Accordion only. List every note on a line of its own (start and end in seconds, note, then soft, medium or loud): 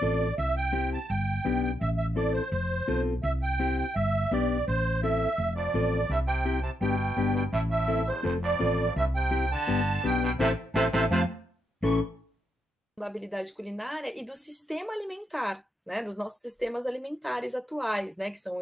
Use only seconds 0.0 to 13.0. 0.00 0.34 D5 medium
0.38 0.54 E5 loud
0.57 0.89 G5 loud
0.93 1.10 A5 medium
1.10 1.62 G5 medium
1.63 1.71 G5 medium
1.81 1.89 E5 medium
1.98 2.06 E5 medium
2.16 2.33 D5 medium
2.34 2.50 C5 medium
2.51 3.02 C5 medium
3.23 3.31 E5 loud
3.43 3.77 G5 loud
3.78 3.95 G5 medium
3.95 4.32 E5 medium
4.32 4.65 D5 medium
4.68 5.01 C5 medium
5.03 5.53 E5 medium
5.56 6.11 D5 medium
6.11 6.19 E5 medium
6.27 6.61 G5 medium
6.63 6.71 A5 medium
6.82 7.34 G5 medium
7.36 7.44 G5 medium
7.53 7.61 E5 medium
7.71 8.08 E5 medium
8.08 8.24 C5 medium
8.26 8.33 C5 medium
8.44 8.93 D5 loud
8.97 9.05 E5 loud
9.15 9.51 G5 loud
9.52 10.06 A5 loud
10.06 10.23 G5 loud
10.25 10.32 G5 loud
10.40 10.51 C5 loud
10.40 10.51 E5 medium
10.40 10.51 A5 loud
10.75 10.87 C5 loud
10.75 10.87 E5 loud
10.75 10.86 A5 loud
10.93 11.04 C5 loud
10.93 11.05 E5 loud
10.93 11.05 A5 medium
11.11 11.23 C5 loud
11.11 11.23 F5 loud
11.11 11.22 A5 loud
11.84 12.00 C#6 medium